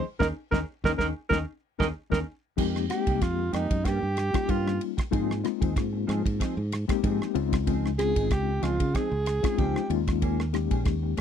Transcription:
0.19 fingered electric bass D#2, tenor saxophone D#3, reed electric piano A#3 C#4 D#4, clean electric guitar C#4 D#4 G#4, alto saxophone A#4, kick, snare
0.51 fingered electric bass D#2, tenor saxophone D#3, reed electric piano A#3 C#4 D#4, clean electric guitar C#4 D#4 G#4, alto saxophone A#4, kick, snare
0.84 fingered electric bass D#2, tenor saxophone D#3, reed electric piano A#3 C#4 D#4, clean electric guitar C#4 D#4 G#4, alto saxophone A#4, kick, snare
0.98 fingered electric bass D#2, tenor saxophone D#3, reed electric piano A#3 C#4 D#4, clean electric guitar C#4 D#4 G#4, alto saxophone A#4, kick, snare
1.29 fingered electric bass D#2, tenor saxophone D#3, reed electric piano A#3 C#4 D#4, clean electric guitar C#4 D#4 G#4, alto saxophone A#4, kick, snare
1.79 fingered electric bass D#2, tenor saxophone D#3, reed electric piano A#3 C#4 D#4, clean electric guitar C#4 D#4 G#4, alto saxophone A#4, kick, snare
2.10 fingered electric bass D#2, tenor saxophone D#3, reed electric piano A#3 C#4 D#4, clean electric guitar C#4 D#4 G#4, alto saxophone A#4, kick, snare
2.57 fingered electric bass F2, reed electric piano G#3 A#3 C4 D#4 G4, clean electric guitar G#3 A#3 D#4 G4, kick, crash
2.76 cross-stick
2.89 reed electric piano G#3 A#3 C4 D#4 G4, alto saxophone G4, muted clean electric guitar stroke, cross-stick, ride
3.07 fingered electric bass C2, clean electric guitar A#3 D#4 G4, kick, ride
3.21 fingered electric bass F2, alto saxophone F4, kick, cross-stick, ride
3.39 muted clean electric guitar stroke
3.53 fingered electric bass F2, clean electric guitar G#3 A#3 D#4 G4, alto saxophone D#4, cross-stick, ride
3.70 fingered electric bass F#2, muted clean electric guitar stroke, kick, ride
3.84 fingered electric bass G2, clean electric guitar A#3 C#4 G4, alto saxophone G4, kick, cross-stick, ride
4.02 fingered electric bass G2, muted clean electric guitar stroke
4.17 cross-stick, ride
4.33 reed electric piano G3 A#3 C#4 D#4 F4, muted clean electric guitar stroke, muted fingered electric bass stroke, kick, cross-stick, ride
4.48 fingered electric bass G2, clean electric guitar A#3 C#4 G4, alto saxophone F4, kick, ride
4.68 cross-stick
4.80 muted clean electric guitar stroke, ride
4.97 muted clean electric guitar stroke, kick, cross-stick, ride
5.11 fingered electric bass G#2, clean electric guitar F3 C4 D#4 G#4, reed electric piano G#3 A#3 C4 D#4 F4, kick, ride
5.31 cross-stick
5.43 reed electric piano G#3 A#3 C4 D#4 F4, muted clean electric guitar stroke, cross-stick, ride
5.61 fingered electric bass D#2, clean electric guitar C4 D#4 G#4, kick, ride
5.76 fingered electric bass G#2, muted clean electric guitar stroke, kick, cross-stick, ride
5.93 muted clean electric guitar stroke
6.07 fingered electric bass G#2, clean electric guitar F3 C4 D#4 G#4, cross-stick, ride
6.24 fingered electric bass G#2, muted clean electric guitar stroke, kick, ride
6.39 clean electric guitar F3 C4 D#4 G#4, kick, cross-stick, ride
6.57 fingered electric bass G#2, muted clean electric guitar stroke
6.72 cross-stick, ride
6.88 reed electric piano G#3 A#3 C4 D#4 G4, muted clean electric guitar stroke, kick, cross-stick, ride
7.04 fingered electric bass G#2, clean electric guitar F3 C4 D#4 G#4, kick, ride
7.22 cross-stick
7.34 fingered electric bass C#2, reed electric piano G#3 C4 C#4 D#4 F4, muted clean electric guitar stroke, ride
7.53 muted clean electric guitar stroke, kick, cross-stick, ride
7.67 clean electric guitar F3 C4 D#4 G#4, kick, ride
7.86 cross-stick
7.98 reed electric piano G#3 C4 C#4 D#4 F4, alto saxophone G#4, muted clean electric guitar stroke, cross-stick, ride
8.16 fingered electric bass G#1, clean electric guitar C4 D#4 G#4, kick, ride
8.30 fingered electric bass C#2, alto saxophone G4, muted clean electric guitar stroke, kick, cross-stick, ride
8.48 muted clean electric guitar stroke
8.62 fingered electric bass C#2, clean electric guitar F3 C4 D#4 G#4, alto saxophone F4, cross-stick, ride
8.80 fingered electric bass C#3, muted clean electric guitar stroke, kick, ride
8.94 clean electric guitar F3 C4 D#4 G#4, alto saxophone G#4, kick, cross-stick, ride
9.11 fingered electric bass C#2, muted clean electric guitar stroke
9.26 cross-stick, ride
9.43 reed electric piano G#3 C4 C#4 D#4 F4, muted clean electric guitar stroke, kick, cross-stick, ride
9.58 fingered electric bass C#2, clean electric guitar F3 C4 D#4 G#4, alto saxophone G4, kick, ride
9.76 cross-stick
9.89 fingered electric bass D#2, reed electric piano G#3 A#3 C#4 D#4 F4, muted clean electric guitar stroke, ride
10.08 muted clean electric guitar stroke, kick, cross-stick, ride
10.22 clean electric guitar A#3 C#4 G#4, kick, ride
10.40 cross-stick
10.53 reed electric piano G#3 A#3 C#4 D#4 G4, muted clean electric guitar stroke, cross-stick, ride
10.71 fingered electric bass A#1, clean electric guitar C#4 G#4, kick, ride
10.85 fingered electric bass D#2, muted clean electric guitar stroke, kick, cross-stick, ride
11.03 muted clean electric guitar stroke
11.17 clean electric guitar A#3

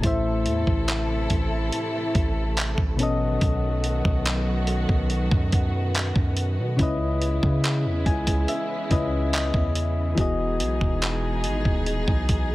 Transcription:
0.01 808-style bass A1, synth keys A2 A3 E4, string section C3 E3 A3 E4 A4, kick, closed hi-hat
0.05 synth keys C5 E5
0.46 808-style bass E2, closed hi-hat
0.67 808-style bass A1, kick
0.88 clap, closed hi-hat
1.30 808-style bass A1, kick, closed hi-hat
1.72 closed hi-hat
2.15 808-style bass A1, kick, closed hi-hat
2.57 clap, closed hi-hat
2.78 808-style bass A1, kick
2.97 synth keys B2 B3 C#4, string section D#3 F#3 B3 F#4, closed hi-hat
3.01 synth keys A4 D#5
3.41 808-style bass B1, kick, closed hi-hat
3.84 closed hi-hat
4.05 808-style bass B1, kick
4.26 clap, closed hi-hat
4.67 closed hi-hat
4.89 808-style bass B1, kick
5.10 closed hi-hat
5.31 808-style bass F#2, kick
5.52 kick, closed hi-hat
5.95 clap, closed hi-hat
6.16 808-style bass F#2, kick
6.37 closed hi-hat
6.58 808-style bass B2
6.77 808-style bass C#2, synth keys C#3 C#4 E4, string section C#3 E3 G#3 E4, kick, closed hi-hat
6.81 synth keys B4 D#5
7.22 closed hi-hat
7.43 808-style bass C#3, kick
7.64 clap, closed hi-hat
7.85 808-style bass E2
8.06 808-style bass C#2, synth keys G#5, kick, closed hi-hat
8.27 kick, closed hi-hat
8.48 synth keys E5, closed hi-hat
8.89 808-style bass C#2, synth keys C#3 C#4 E4 B4 D#5, kick, closed hi-hat
9.33 synth keys D#5, clap, closed hi-hat
9.54 808-style bass E2, kick
9.75 closed hi-hat
10.15 808-style bass E1, string section B2 G#3 D#4 G#4, synth keys E3 B3 F#4, kick, closed hi-hat
10.20 synth keys G#4 D#5
10.60 808-style bass B1, closed hi-hat
10.81 808-style bass E1, kick
11.02 clap, closed hi-hat
11.44 808-style bass G#1, closed hi-hat
11.65 808-style bass D#1, kick
11.86 closed hi-hat
12.08 808-style bass B1, kick
12.29 kick, closed hi-hat

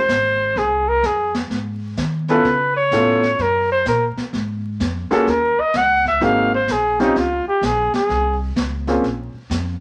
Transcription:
Already playing: trumpet C5
0.09 upright bass G#1, snare, hi-hat pedal
0.56 upright bass C2, trumpet G#4, brush sweep, snare
0.88 trumpet A#4
1.03 upright bass F2, trumpet G#4, snare, hi-hat pedal
1.35 snare
1.50 upright bass G#2, brush sweep, snare
1.97 upright bass D#3, snare, hi-hat pedal
2.28 grand piano B3 C#4 E4 F4 A4, trumpet B4, snare
2.44 upright bass C#3, brush sweep, snare
2.76 trumpet C#5
2.91 upright bass A2, grand piano B3 C#4 E4 F4 A4, snare, hi-hat pedal
3.23 snare
3.38 upright bass F#2, trumpet A#4, brush sweep, snare
3.72 trumpet C5
3.85 upright bass A#2, trumpet A#4, snare, hi-hat pedal
4.17 muted upright bass stroke, snare
4.33 upright bass G#2, brush sweep, snare
4.80 upright bass F2, snare, hi-hat pedal
5.11 grand piano A#3 C#4 F4 F#4 G#4, trumpet A4, muted upright bass stroke, snare
5.27 upright bass D#2, trumpet A#4, brush sweep, snare
5.58 trumpet D#5, muted upright bass stroke
5.74 upright bass C#2, trumpet F#5, snare, hi-hat pedal
6.05 trumpet E5, kick, snare
6.20 upright bass G#1, grand piano A#3 C4 D#4 F#4 G#4, trumpet F5, brush sweep, snare
6.55 trumpet C5
6.68 upright bass A#1, trumpet G#4, snare, hi-hat pedal
7.00 grand piano C4 C#4 D#4 F4 G4, trumpet D#4, snare
7.15 upright bass C#2, trumpet F4, brush sweep, snare
7.46 trumpet G4, muted upright bass stroke
7.61 upright bass A#1, trumpet G#4, snare, hi-hat pedal
7.93 trumpet G#4, muted upright bass stroke, snare
8.09 upright bass C2, brush sweep, snare
8.56 upright bass C#2, snare, hi-hat pedal
8.87 grand piano A#3 C4 C#4 F4 G#4, snare
9.03 upright bass A#1, brush sweep, snare
9.34 muted upright bass stroke
9.50 upright bass F2, snare, hi-hat pedal

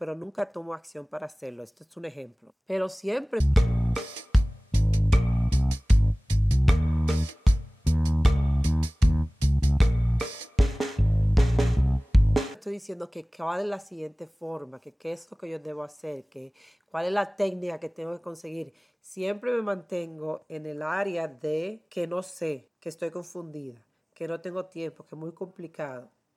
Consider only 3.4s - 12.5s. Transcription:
3.40 fretless electric bass C#2
3.56 fretless electric bass A#1, kick, cross-stick, closed hi-hat
3.95 cross-stick, open hi-hat
4.16 closed hi-hat
4.35 kick, closed hi-hat
4.74 fretless electric bass G#1, closed hi-hat
4.93 closed hi-hat
5.12 fretless electric bass A#1, kick, cross-stick, closed hi-hat
5.52 fretless electric bass C2, closed hi-hat
5.71 closed hi-hat
5.90 fretless electric bass G#1, kick, closed hi-hat
6.30 fretless electric bass G#1, closed hi-hat
6.51 fretless electric bass C2, closed hi-hat
6.68 fretless electric bass D#2, kick, cross-stick, closed hi-hat
7.08 cross-stick, open hi-hat
7.29 closed hi-hat
7.47 kick, closed hi-hat
7.86 fretless electric bass D#2, closed hi-hat
8.05 closed hi-hat
8.25 fretless electric bass C#2, kick, cross-stick, closed hi-hat
8.64 fretless electric bass D#2, closed hi-hat
8.83 closed hi-hat
9.02 fretless electric bass D#2, kick, closed hi-hat
9.42 fretless electric bass C#2, closed hi-hat
9.62 fretless electric bass C#2, closed hi-hat
9.80 fretless electric bass A#1, kick, cross-stick, closed hi-hat
10.20 cross-stick, open hi-hat
10.41 closed hi-hat
10.59 kick, snare
10.80 snare
10.98 fretless electric bass G#1
11.37 fretless electric bass A#1, kick, snare
11.59 snare
11.77 fretless electric bass C2
12.15 fretless electric bass G#1, kick
12.36 snare

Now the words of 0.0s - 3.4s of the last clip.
pero nunca tomo acción para hacerlo. Esto es un ejemplo. Pero siempre